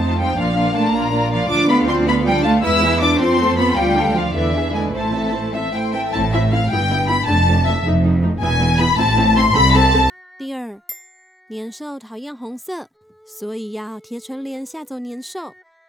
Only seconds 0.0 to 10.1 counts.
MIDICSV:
0, 0, Header, 1, 6, 480
1, 0, Start_track
1, 0, Key_signature, 0, "minor"
1, 0, Tempo, 375469
1, 493, Time_signature, 6, 3, 24, 8
1, 4816, Tempo, 393185
1, 8176, Tempo, 378310
1, 12718, End_track
2, 0, Start_track
2, 0, Title_t, "Violin section"
2, 0, Program_c, 0, 48
2, 0, Note_on_c, 0, 81, 61
2, 255, Note_on_c, 0, 79, 68
2, 257, Note_off_c, 0, 81, 0
2, 482, Note_on_c, 0, 77, 66
2, 489, Note_off_c, 0, 79, 0
2, 963, Note_on_c, 0, 81, 70
2, 964, Note_off_c, 0, 77, 0
2, 1202, Note_on_c, 0, 82, 64
2, 1205, Note_off_c, 0, 81, 0
2, 1680, Note_off_c, 0, 82, 0
2, 1684, Note_on_c, 0, 77, 66
2, 1891, Note_on_c, 0, 86, 82
2, 1917, Note_off_c, 0, 77, 0
2, 2140, Note_off_c, 0, 86, 0
2, 2165, Note_on_c, 0, 83, 75
2, 2260, Note_off_c, 0, 83, 0
2, 2396, Note_on_c, 0, 84, 81
2, 2494, Note_off_c, 0, 84, 0
2, 2651, Note_on_c, 0, 83, 87
2, 2747, Note_off_c, 0, 83, 0
2, 2890, Note_on_c, 0, 79, 78
2, 3114, Note_on_c, 0, 81, 79
2, 3126, Note_off_c, 0, 79, 0
2, 3213, Note_off_c, 0, 81, 0
2, 3365, Note_on_c, 0, 88, 87
2, 3832, Note_on_c, 0, 86, 81
2, 3839, Note_off_c, 0, 88, 0
2, 4077, Note_off_c, 0, 86, 0
2, 4077, Note_on_c, 0, 84, 83
2, 4555, Note_off_c, 0, 84, 0
2, 4570, Note_on_c, 0, 83, 82
2, 4798, Note_on_c, 0, 79, 76
2, 4809, Note_off_c, 0, 83, 0
2, 5277, Note_off_c, 0, 79, 0
2, 5289, Note_on_c, 0, 77, 62
2, 5515, Note_on_c, 0, 76, 65
2, 5524, Note_off_c, 0, 77, 0
2, 5997, Note_off_c, 0, 76, 0
2, 6021, Note_on_c, 0, 80, 56
2, 6115, Note_off_c, 0, 80, 0
2, 6253, Note_on_c, 0, 81, 57
2, 6967, Note_off_c, 0, 81, 0
2, 6983, Note_on_c, 0, 76, 60
2, 7206, Note_off_c, 0, 76, 0
2, 7216, Note_on_c, 0, 79, 60
2, 7432, Note_off_c, 0, 79, 0
2, 7447, Note_on_c, 0, 79, 61
2, 7544, Note_off_c, 0, 79, 0
2, 7698, Note_on_c, 0, 81, 72
2, 7794, Note_off_c, 0, 81, 0
2, 7944, Note_on_c, 0, 76, 70
2, 8038, Note_off_c, 0, 76, 0
2, 8183, Note_on_c, 0, 77, 72
2, 8416, Note_on_c, 0, 79, 84
2, 8418, Note_off_c, 0, 77, 0
2, 8892, Note_off_c, 0, 79, 0
2, 8898, Note_on_c, 0, 83, 84
2, 9133, Note_on_c, 0, 81, 82
2, 9138, Note_off_c, 0, 83, 0
2, 9614, Note_off_c, 0, 81, 0
2, 9616, Note_on_c, 0, 76, 70
2, 9859, Note_off_c, 0, 76, 0
2, 10567, Note_on_c, 0, 80, 91
2, 11022, Note_off_c, 0, 80, 0
2, 11052, Note_on_c, 0, 83, 94
2, 11295, Note_on_c, 0, 81, 96
2, 11297, Note_off_c, 0, 83, 0
2, 11770, Note_off_c, 0, 81, 0
2, 11786, Note_on_c, 0, 84, 101
2, 12024, Note_on_c, 0, 83, 107
2, 12025, Note_off_c, 0, 84, 0
2, 12259, Note_on_c, 0, 81, 102
2, 12262, Note_off_c, 0, 83, 0
2, 12718, Note_off_c, 0, 81, 0
2, 12718, End_track
3, 0, Start_track
3, 0, Title_t, "Violin section"
3, 0, Program_c, 1, 48
3, 26, Note_on_c, 1, 72, 42
3, 36, Note_on_c, 1, 65, 43
3, 252, Note_off_c, 1, 72, 0
3, 255, Note_off_c, 1, 65, 0
3, 267, Note_on_c, 1, 72, 43
3, 270, Note_on_c, 1, 65, 42
3, 480, Note_off_c, 1, 65, 0
3, 495, Note_off_c, 1, 72, 0
3, 495, Note_on_c, 1, 65, 50
3, 495, Note_on_c, 1, 74, 48
3, 715, Note_off_c, 1, 74, 0
3, 721, Note_off_c, 1, 65, 0
3, 731, Note_on_c, 1, 74, 42
3, 736, Note_on_c, 1, 65, 46
3, 965, Note_off_c, 1, 74, 0
3, 968, Note_off_c, 1, 65, 0
3, 981, Note_on_c, 1, 65, 48
3, 981, Note_on_c, 1, 74, 45
3, 1210, Note_off_c, 1, 65, 0
3, 1210, Note_off_c, 1, 74, 0
3, 1233, Note_on_c, 1, 74, 46
3, 1238, Note_on_c, 1, 65, 52
3, 1432, Note_off_c, 1, 65, 0
3, 1435, Note_off_c, 1, 74, 0
3, 1448, Note_on_c, 1, 65, 50
3, 1450, Note_on_c, 1, 74, 51
3, 1679, Note_off_c, 1, 65, 0
3, 1680, Note_off_c, 1, 74, 0
3, 1694, Note_on_c, 1, 74, 52
3, 1701, Note_on_c, 1, 65, 52
3, 1922, Note_off_c, 1, 74, 0
3, 1926, Note_off_c, 1, 65, 0
3, 1938, Note_on_c, 1, 74, 55
3, 1939, Note_on_c, 1, 62, 52
3, 2153, Note_off_c, 1, 62, 0
3, 2153, Note_off_c, 1, 74, 0
3, 2172, Note_on_c, 1, 65, 52
3, 2178, Note_on_c, 1, 77, 50
3, 2404, Note_on_c, 1, 74, 50
3, 2407, Note_off_c, 1, 65, 0
3, 2407, Note_on_c, 1, 62, 52
3, 2409, Note_off_c, 1, 77, 0
3, 2645, Note_off_c, 1, 74, 0
3, 2646, Note_off_c, 1, 62, 0
3, 2654, Note_on_c, 1, 77, 55
3, 2665, Note_on_c, 1, 65, 47
3, 2892, Note_off_c, 1, 77, 0
3, 2892, Note_on_c, 1, 74, 54
3, 2894, Note_on_c, 1, 62, 54
3, 2897, Note_off_c, 1, 65, 0
3, 3114, Note_off_c, 1, 74, 0
3, 3115, Note_off_c, 1, 62, 0
3, 3123, Note_on_c, 1, 77, 53
3, 3125, Note_on_c, 1, 65, 55
3, 3366, Note_off_c, 1, 77, 0
3, 3367, Note_off_c, 1, 65, 0
3, 3372, Note_on_c, 1, 71, 59
3, 3377, Note_off_c, 1, 71, 0
3, 3377, Note_on_c, 1, 71, 55
3, 3597, Note_off_c, 1, 71, 0
3, 3604, Note_on_c, 1, 68, 50
3, 3607, Note_on_c, 1, 76, 54
3, 3848, Note_off_c, 1, 68, 0
3, 3849, Note_off_c, 1, 76, 0
3, 3858, Note_on_c, 1, 71, 51
3, 3861, Note_off_c, 1, 71, 0
3, 3861, Note_on_c, 1, 71, 55
3, 4074, Note_on_c, 1, 72, 51
3, 4075, Note_on_c, 1, 69, 50
3, 4096, Note_off_c, 1, 71, 0
3, 4305, Note_off_c, 1, 72, 0
3, 4306, Note_off_c, 1, 69, 0
3, 4321, Note_on_c, 1, 69, 53
3, 4325, Note_on_c, 1, 72, 56
3, 4556, Note_off_c, 1, 69, 0
3, 4558, Note_off_c, 1, 72, 0
3, 4571, Note_on_c, 1, 69, 53
3, 4573, Note_on_c, 1, 72, 54
3, 4815, Note_off_c, 1, 69, 0
3, 4816, Note_off_c, 1, 72, 0
3, 4824, Note_on_c, 1, 65, 54
3, 4829, Note_on_c, 1, 74, 54
3, 5038, Note_off_c, 1, 65, 0
3, 5041, Note_off_c, 1, 74, 0
3, 5067, Note_on_c, 1, 77, 47
3, 5074, Note_on_c, 1, 69, 50
3, 5294, Note_off_c, 1, 77, 0
3, 5294, Note_on_c, 1, 74, 44
3, 5295, Note_on_c, 1, 65, 46
3, 5297, Note_off_c, 1, 69, 0
3, 5521, Note_off_c, 1, 74, 0
3, 5527, Note_off_c, 1, 65, 0
3, 5535, Note_on_c, 1, 74, 46
3, 5536, Note_on_c, 1, 71, 43
3, 5750, Note_off_c, 1, 74, 0
3, 5751, Note_off_c, 1, 71, 0
3, 5774, Note_on_c, 1, 68, 45
3, 5781, Note_on_c, 1, 76, 43
3, 6001, Note_on_c, 1, 74, 43
3, 6008, Note_off_c, 1, 68, 0
3, 6008, Note_on_c, 1, 71, 41
3, 6011, Note_off_c, 1, 76, 0
3, 6245, Note_off_c, 1, 74, 0
3, 6246, Note_on_c, 1, 72, 42
3, 6249, Note_off_c, 1, 71, 0
3, 6251, Note_off_c, 1, 72, 0
3, 6251, Note_on_c, 1, 72, 43
3, 6477, Note_off_c, 1, 72, 0
3, 6491, Note_on_c, 1, 76, 38
3, 6497, Note_on_c, 1, 69, 39
3, 6730, Note_on_c, 1, 72, 36
3, 6732, Note_off_c, 1, 72, 0
3, 6732, Note_on_c, 1, 72, 36
3, 6735, Note_off_c, 1, 76, 0
3, 6738, Note_off_c, 1, 69, 0
3, 6976, Note_off_c, 1, 72, 0
3, 6977, Note_on_c, 1, 76, 50
3, 6979, Note_on_c, 1, 69, 37
3, 7074, Note_off_c, 1, 76, 0
3, 7218, Note_on_c, 1, 72, 34
3, 7220, Note_off_c, 1, 69, 0
3, 7224, Note_on_c, 1, 79, 48
3, 7228, Note_off_c, 1, 72, 0
3, 7228, Note_on_c, 1, 72, 38
3, 7321, Note_off_c, 1, 79, 0
3, 7451, Note_off_c, 1, 72, 0
3, 7461, Note_on_c, 1, 76, 46
3, 7466, Note_on_c, 1, 69, 45
3, 7466, Note_on_c, 1, 79, 54
3, 7702, Note_off_c, 1, 79, 0
3, 7704, Note_off_c, 1, 76, 0
3, 7704, Note_on_c, 1, 81, 64
3, 7706, Note_off_c, 1, 69, 0
3, 7941, Note_off_c, 1, 81, 0
3, 7956, Note_on_c, 1, 76, 61
3, 8184, Note_off_c, 1, 76, 0
3, 8192, Note_on_c, 1, 77, 66
3, 8428, Note_off_c, 1, 77, 0
3, 8437, Note_on_c, 1, 79, 67
3, 8897, Note_on_c, 1, 83, 69
3, 8903, Note_off_c, 1, 79, 0
3, 9140, Note_on_c, 1, 81, 75
3, 9142, Note_off_c, 1, 83, 0
3, 9617, Note_off_c, 1, 81, 0
3, 9630, Note_on_c, 1, 76, 63
3, 9871, Note_off_c, 1, 76, 0
3, 10583, Note_on_c, 1, 80, 86
3, 11030, Note_off_c, 1, 80, 0
3, 11057, Note_on_c, 1, 83, 81
3, 11300, Note_off_c, 1, 83, 0
3, 11302, Note_on_c, 1, 81, 77
3, 11783, Note_off_c, 1, 81, 0
3, 11799, Note_on_c, 1, 84, 86
3, 11892, Note_off_c, 1, 84, 0
3, 12025, Note_on_c, 1, 83, 103
3, 12258, Note_off_c, 1, 83, 0
3, 12268, Note_on_c, 1, 81, 90
3, 12718, Note_off_c, 1, 81, 0
3, 12718, End_track
4, 0, Start_track
4, 0, Title_t, "Viola section"
4, 0, Program_c, 2, 48
4, 1, Note_on_c, 2, 60, 39
4, 1, Note_on_c, 2, 63, 38
4, 230, Note_off_c, 2, 63, 0
4, 236, Note_off_c, 2, 60, 0
4, 245, Note_on_c, 2, 63, 44
4, 252, Note_on_c, 2, 60, 48
4, 476, Note_on_c, 2, 62, 45
4, 478, Note_on_c, 2, 58, 50
4, 484, Note_off_c, 2, 63, 0
4, 487, Note_off_c, 2, 60, 0
4, 694, Note_off_c, 2, 58, 0
4, 695, Note_off_c, 2, 62, 0
4, 709, Note_on_c, 2, 58, 46
4, 710, Note_on_c, 2, 62, 46
4, 930, Note_off_c, 2, 58, 0
4, 932, Note_off_c, 2, 62, 0
4, 946, Note_on_c, 2, 58, 45
4, 948, Note_on_c, 2, 62, 48
4, 1172, Note_off_c, 2, 62, 0
4, 1177, Note_off_c, 2, 58, 0
4, 1188, Note_on_c, 2, 62, 51
4, 1192, Note_on_c, 2, 58, 50
4, 1414, Note_off_c, 2, 62, 0
4, 1417, Note_off_c, 2, 58, 0
4, 1429, Note_on_c, 2, 62, 43
4, 1433, Note_on_c, 2, 58, 48
4, 1650, Note_off_c, 2, 58, 0
4, 1653, Note_off_c, 2, 62, 0
4, 1666, Note_on_c, 2, 58, 51
4, 1668, Note_on_c, 2, 62, 53
4, 1905, Note_on_c, 2, 53, 49
4, 1908, Note_off_c, 2, 58, 0
4, 1909, Note_off_c, 2, 62, 0
4, 1911, Note_on_c, 2, 65, 51
4, 2135, Note_off_c, 2, 53, 0
4, 2137, Note_on_c, 2, 62, 49
4, 2138, Note_off_c, 2, 65, 0
4, 2139, Note_on_c, 2, 57, 48
4, 2387, Note_on_c, 2, 53, 50
4, 2387, Note_on_c, 2, 65, 51
4, 2389, Note_off_c, 2, 62, 0
4, 2390, Note_off_c, 2, 57, 0
4, 2623, Note_on_c, 2, 57, 55
4, 2625, Note_on_c, 2, 62, 51
4, 2636, Note_off_c, 2, 53, 0
4, 2636, Note_off_c, 2, 65, 0
4, 2871, Note_on_c, 2, 65, 50
4, 2872, Note_on_c, 2, 53, 49
4, 2876, Note_off_c, 2, 57, 0
4, 2877, Note_off_c, 2, 62, 0
4, 3103, Note_off_c, 2, 65, 0
4, 3104, Note_off_c, 2, 53, 0
4, 3111, Note_on_c, 2, 62, 56
4, 3112, Note_on_c, 2, 57, 55
4, 3354, Note_on_c, 2, 56, 56
4, 3355, Note_on_c, 2, 64, 55
4, 3360, Note_off_c, 2, 62, 0
4, 3361, Note_off_c, 2, 57, 0
4, 3585, Note_off_c, 2, 56, 0
4, 3585, Note_off_c, 2, 64, 0
4, 3610, Note_on_c, 2, 52, 51
4, 3614, Note_on_c, 2, 59, 53
4, 3846, Note_on_c, 2, 56, 52
4, 3851, Note_off_c, 2, 52, 0
4, 3852, Note_on_c, 2, 64, 53
4, 3853, Note_off_c, 2, 59, 0
4, 4087, Note_on_c, 2, 65, 52
4, 4089, Note_off_c, 2, 56, 0
4, 4090, Note_on_c, 2, 60, 53
4, 4092, Note_off_c, 2, 64, 0
4, 4312, Note_off_c, 2, 65, 0
4, 4314, Note_off_c, 2, 60, 0
4, 4329, Note_on_c, 2, 60, 48
4, 4333, Note_on_c, 2, 57, 47
4, 4558, Note_off_c, 2, 60, 0
4, 4573, Note_off_c, 2, 57, 0
4, 4573, Note_on_c, 2, 60, 51
4, 4576, Note_on_c, 2, 65, 57
4, 4797, Note_off_c, 2, 65, 0
4, 4813, Note_on_c, 2, 65, 53
4, 4816, Note_off_c, 2, 60, 0
4, 4821, Note_on_c, 2, 53, 49
4, 5032, Note_off_c, 2, 65, 0
4, 5036, Note_off_c, 2, 53, 0
4, 5052, Note_on_c, 2, 57, 50
4, 5056, Note_on_c, 2, 62, 47
4, 5284, Note_on_c, 2, 65, 46
4, 5286, Note_on_c, 2, 53, 49
4, 5287, Note_off_c, 2, 57, 0
4, 5289, Note_off_c, 2, 62, 0
4, 5520, Note_on_c, 2, 50, 48
4, 5521, Note_off_c, 2, 65, 0
4, 5522, Note_off_c, 2, 53, 0
4, 5523, Note_on_c, 2, 64, 43
4, 5742, Note_off_c, 2, 50, 0
4, 5743, Note_off_c, 2, 64, 0
4, 5753, Note_on_c, 2, 52, 42
4, 5758, Note_on_c, 2, 62, 37
4, 5989, Note_on_c, 2, 64, 43
4, 5995, Note_on_c, 2, 50, 45
4, 5997, Note_off_c, 2, 52, 0
4, 6000, Note_off_c, 2, 62, 0
4, 6225, Note_off_c, 2, 64, 0
4, 6235, Note_on_c, 2, 57, 40
4, 6239, Note_on_c, 2, 64, 39
4, 6242, Note_off_c, 2, 50, 0
4, 6468, Note_off_c, 2, 57, 0
4, 6471, Note_off_c, 2, 64, 0
4, 6482, Note_on_c, 2, 52, 36
4, 6485, Note_on_c, 2, 60, 37
4, 6731, Note_off_c, 2, 52, 0
4, 6733, Note_off_c, 2, 60, 0
4, 6733, Note_on_c, 2, 64, 36
4, 6735, Note_on_c, 2, 57, 38
4, 6977, Note_off_c, 2, 64, 0
4, 6977, Note_on_c, 2, 52, 39
4, 6977, Note_on_c, 2, 60, 38
4, 6978, Note_off_c, 2, 57, 0
4, 7218, Note_on_c, 2, 57, 35
4, 7219, Note_off_c, 2, 60, 0
4, 7220, Note_off_c, 2, 52, 0
4, 7220, Note_on_c, 2, 64, 32
4, 7446, Note_off_c, 2, 57, 0
4, 7447, Note_off_c, 2, 64, 0
4, 7463, Note_on_c, 2, 60, 36
4, 7465, Note_on_c, 2, 52, 37
4, 7694, Note_off_c, 2, 60, 0
4, 7706, Note_off_c, 2, 52, 0
4, 7708, Note_on_c, 2, 60, 50
4, 7713, Note_on_c, 2, 64, 55
4, 7802, Note_off_c, 2, 60, 0
4, 7806, Note_off_c, 2, 64, 0
4, 7953, Note_on_c, 2, 64, 50
4, 7956, Note_on_c, 2, 60, 49
4, 8045, Note_off_c, 2, 64, 0
4, 8047, Note_off_c, 2, 60, 0
4, 8179, Note_on_c, 2, 60, 51
4, 8180, Note_on_c, 2, 64, 51
4, 8276, Note_off_c, 2, 60, 0
4, 8277, Note_off_c, 2, 64, 0
4, 8434, Note_on_c, 2, 64, 55
4, 8438, Note_on_c, 2, 59, 54
4, 8528, Note_off_c, 2, 64, 0
4, 8531, Note_off_c, 2, 59, 0
4, 8659, Note_on_c, 2, 64, 46
4, 8666, Note_on_c, 2, 59, 49
4, 8757, Note_off_c, 2, 64, 0
4, 8762, Note_off_c, 2, 59, 0
4, 8907, Note_on_c, 2, 59, 52
4, 8907, Note_on_c, 2, 64, 57
4, 9003, Note_off_c, 2, 59, 0
4, 9003, Note_off_c, 2, 64, 0
4, 9137, Note_on_c, 2, 57, 57
4, 9142, Note_on_c, 2, 62, 53
4, 9236, Note_off_c, 2, 57, 0
4, 9240, Note_off_c, 2, 62, 0
4, 9395, Note_on_c, 2, 57, 55
4, 9397, Note_on_c, 2, 62, 49
4, 9490, Note_off_c, 2, 57, 0
4, 9492, Note_off_c, 2, 62, 0
4, 9634, Note_on_c, 2, 62, 56
4, 9639, Note_on_c, 2, 57, 54
4, 9729, Note_off_c, 2, 62, 0
4, 9733, Note_off_c, 2, 57, 0
4, 9870, Note_on_c, 2, 57, 57
4, 9875, Note_on_c, 2, 63, 56
4, 9966, Note_off_c, 2, 57, 0
4, 9970, Note_off_c, 2, 63, 0
4, 10106, Note_on_c, 2, 63, 52
4, 10110, Note_on_c, 2, 57, 51
4, 10202, Note_off_c, 2, 63, 0
4, 10205, Note_off_c, 2, 57, 0
4, 10336, Note_on_c, 2, 63, 58
4, 10337, Note_on_c, 2, 57, 58
4, 10434, Note_off_c, 2, 63, 0
4, 10435, Note_off_c, 2, 57, 0
4, 10580, Note_on_c, 2, 59, 62
4, 10583, Note_on_c, 2, 64, 60
4, 10677, Note_off_c, 2, 59, 0
4, 10680, Note_off_c, 2, 64, 0
4, 10809, Note_on_c, 2, 64, 61
4, 10812, Note_on_c, 2, 59, 62
4, 10908, Note_off_c, 2, 64, 0
4, 10911, Note_off_c, 2, 59, 0
4, 11043, Note_on_c, 2, 59, 61
4, 11052, Note_on_c, 2, 64, 55
4, 11143, Note_off_c, 2, 59, 0
4, 11150, Note_off_c, 2, 64, 0
4, 11288, Note_on_c, 2, 60, 69
4, 11290, Note_on_c, 2, 64, 65
4, 11387, Note_off_c, 2, 60, 0
4, 11389, Note_off_c, 2, 64, 0
4, 11530, Note_on_c, 2, 60, 60
4, 11534, Note_on_c, 2, 64, 57
4, 11629, Note_off_c, 2, 60, 0
4, 11632, Note_off_c, 2, 64, 0
4, 11767, Note_on_c, 2, 60, 67
4, 11770, Note_on_c, 2, 64, 69
4, 11866, Note_off_c, 2, 60, 0
4, 11868, Note_off_c, 2, 64, 0
4, 12014, Note_on_c, 2, 69, 62
4, 12015, Note_on_c, 2, 60, 67
4, 12111, Note_off_c, 2, 69, 0
4, 12112, Note_off_c, 2, 60, 0
4, 12260, Note_on_c, 2, 69, 60
4, 12261, Note_on_c, 2, 60, 65
4, 12355, Note_off_c, 2, 69, 0
4, 12356, Note_off_c, 2, 60, 0
4, 12499, Note_on_c, 2, 69, 63
4, 12502, Note_on_c, 2, 60, 65
4, 12594, Note_off_c, 2, 69, 0
4, 12596, Note_off_c, 2, 60, 0
4, 12718, End_track
5, 0, Start_track
5, 0, Title_t, "Cello section"
5, 0, Program_c, 3, 48
5, 0, Note_on_c, 3, 57, 50
5, 240, Note_off_c, 3, 57, 0
5, 252, Note_on_c, 3, 55, 56
5, 487, Note_on_c, 3, 53, 54
5, 492, Note_off_c, 3, 55, 0
5, 957, Note_off_c, 3, 53, 0
5, 967, Note_on_c, 3, 57, 60
5, 1203, Note_off_c, 3, 57, 0
5, 1210, Note_on_c, 3, 58, 53
5, 1684, Note_off_c, 3, 58, 0
5, 1684, Note_on_c, 3, 53, 67
5, 1779, Note_off_c, 3, 53, 0
5, 1912, Note_on_c, 3, 62, 79
5, 2148, Note_on_c, 3, 59, 67
5, 2151, Note_off_c, 3, 62, 0
5, 2389, Note_off_c, 3, 59, 0
5, 2394, Note_on_c, 3, 60, 68
5, 2639, Note_off_c, 3, 60, 0
5, 2640, Note_on_c, 3, 59, 67
5, 2879, Note_on_c, 3, 55, 67
5, 2885, Note_off_c, 3, 59, 0
5, 3123, Note_on_c, 3, 57, 74
5, 3125, Note_off_c, 3, 55, 0
5, 3361, Note_off_c, 3, 57, 0
5, 3361, Note_on_c, 3, 64, 72
5, 3837, Note_off_c, 3, 64, 0
5, 3841, Note_on_c, 3, 62, 71
5, 4066, Note_on_c, 3, 60, 69
5, 4086, Note_off_c, 3, 62, 0
5, 4556, Note_on_c, 3, 59, 69
5, 4559, Note_off_c, 3, 60, 0
5, 4802, Note_off_c, 3, 59, 0
5, 4802, Note_on_c, 3, 55, 74
5, 5267, Note_on_c, 3, 53, 61
5, 5270, Note_off_c, 3, 55, 0
5, 5513, Note_off_c, 3, 53, 0
5, 5513, Note_on_c, 3, 52, 52
5, 5986, Note_off_c, 3, 52, 0
5, 5994, Note_on_c, 3, 56, 56
5, 6235, Note_on_c, 3, 57, 51
5, 6237, Note_off_c, 3, 56, 0
5, 6958, Note_off_c, 3, 57, 0
5, 7707, Note_on_c, 3, 45, 69
5, 8335, Note_off_c, 3, 45, 0
5, 8423, Note_on_c, 3, 43, 58
5, 9061, Note_off_c, 3, 43, 0
5, 9140, Note_on_c, 3, 41, 72
5, 9782, Note_off_c, 3, 41, 0
5, 9871, Note_on_c, 3, 41, 66
5, 10503, Note_off_c, 3, 41, 0
5, 10586, Note_on_c, 3, 40, 70
5, 11219, Note_off_c, 3, 40, 0
5, 11298, Note_on_c, 3, 45, 69
5, 11936, Note_off_c, 3, 45, 0
5, 12018, Note_on_c, 3, 36, 81
5, 12649, Note_off_c, 3, 36, 0
5, 12718, End_track
6, 0, Start_track
6, 0, Title_t, "Double bass section"
6, 0, Program_c, 4, 48
6, 0, Note_on_c, 4, 41, 53
6, 410, Note_off_c, 4, 41, 0
6, 499, Note_on_c, 4, 34, 53
6, 1127, Note_off_c, 4, 34, 0
6, 1206, Note_on_c, 4, 34, 63
6, 1835, Note_off_c, 4, 34, 0
6, 1906, Note_on_c, 4, 38, 64
6, 3310, Note_off_c, 4, 38, 0
6, 3358, Note_on_c, 4, 40, 59
6, 4080, Note_on_c, 4, 41, 64
6, 4086, Note_off_c, 4, 40, 0
6, 4808, Note_on_c, 4, 38, 61
6, 4810, Note_off_c, 4, 41, 0
6, 5504, Note_off_c, 4, 38, 0
6, 5522, Note_on_c, 4, 40, 53
6, 6231, Note_off_c, 4, 40, 0
6, 6239, Note_on_c, 4, 33, 44
6, 7461, Note_off_c, 4, 33, 0
6, 7714, Note_on_c, 4, 33, 65
6, 8339, Note_off_c, 4, 33, 0
6, 8437, Note_on_c, 4, 31, 61
6, 9068, Note_off_c, 4, 31, 0
6, 9148, Note_on_c, 4, 29, 72
6, 9786, Note_off_c, 4, 29, 0
6, 9871, Note_on_c, 4, 29, 65
6, 10503, Note_off_c, 4, 29, 0
6, 10584, Note_on_c, 4, 28, 74
6, 11218, Note_off_c, 4, 28, 0
6, 11298, Note_on_c, 4, 33, 74
6, 11936, Note_off_c, 4, 33, 0
6, 12028, Note_on_c, 4, 36, 82
6, 12654, Note_off_c, 4, 36, 0
6, 12718, End_track
0, 0, End_of_file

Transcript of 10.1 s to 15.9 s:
第二，年兽讨厌红色，所以要贴春联吓走年兽。